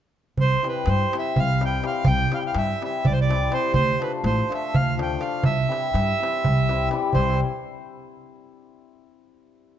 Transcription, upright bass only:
0.37 C2
0.87 G2
1.36 C2
2.06 C2
2.55 G2
3.05 C2
3.74 D2
4.24 A1
4.74 D2
5.44 C2
5.94 G2
6.45 C2
7.14 C2

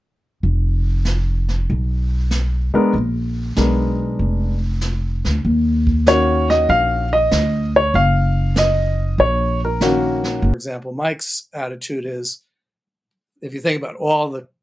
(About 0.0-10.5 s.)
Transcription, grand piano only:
2.74 G#3 B3 D4 A#4
3.57 G#3 B3 D4 A#4
6.07 D#3 A#3 C#4 F#4 C#5
6.50 D#5
6.70 F5
7.13 D#5
7.76 C#5
7.95 F5
8.58 D#5
9.20 C#5
9.65 A#4
9.81 D#3 A#3 C#4 F#4

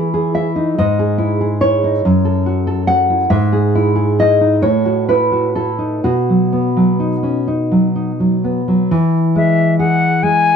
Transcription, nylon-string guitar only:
Already playing: E3 E4 B4
0.14 G#4
0.34 E4 E5
0.56 D#4
0.78 G#2 D#5
0.99 G#4
1.18 E4
1.41 G#4
1.61 E4 C#5
1.84 D#4
2.05 F#2
2.25 A4
2.46 F#4
2.67 A4
2.87 F#4 F#5
3.10 E4
3.30 G#2 E5
3.53 G#4
3.75 E4
3.95 G#4
4.19 E4 D#5
4.41 D#4
4.62 A2 C#5
4.85 F#4
5.09 E4 B4
5.32 F#4
5.55 E4 A4
5.79 D#4
6.04 B2 F#4
6.30 F#3
6.52 B3
6.77 F#3
7.00 D#4
7.23 C#4
7.48 D#4
7.72 F#3
7.96 D#4
8.20 F#3
8.44 B3
8.68 F#3
8.91 E3
9.36 G#3
9.79 G#4
10.23 G#3

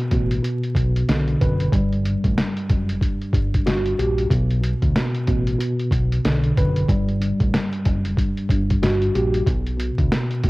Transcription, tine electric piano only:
Already playing: B2
0.11 B2
0.42 B2
0.75 B2
1.08 D3
1.41 B4
1.72 G3
2.04 G2
3.01 G2
3.35 G2
3.66 F#4
3.99 G4
4.30 B2
4.61 B2
4.95 B2
5.28 B2
5.59 B2
5.91 B2
6.25 D3
6.58 B4
6.89 G3
7.20 G2
8.18 G2
8.51 G2
8.82 F#4
9.15 G4
9.46 B2
9.78 B2
10.12 B2
10.44 B2

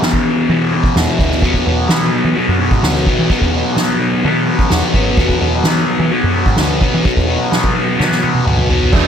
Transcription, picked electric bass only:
0.49 E3
0.96 E2
1.19 D2
1.42 E2
1.67 E2
1.90 E3
2.25 E3
2.49 F#2
2.71 G#2
2.83 D2
3.19 E3
3.42 E2
4.25 E3
4.72 E2
4.94 G#1
5.18 E2
5.41 E2
5.65 E3
6.00 E3
6.24 F#2
6.46 G#2
6.58 D2
6.94 E3
7.17 E2
8.00 E3
8.47 D2
8.71 E2
8.93 E1

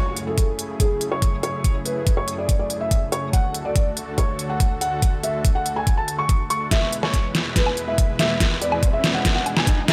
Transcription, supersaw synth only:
Already playing: F#2 C#3 A3 E4 G#4
3.33 D2 D3 F#4 A4
6.71 E2 B2 G#3 E4 B4

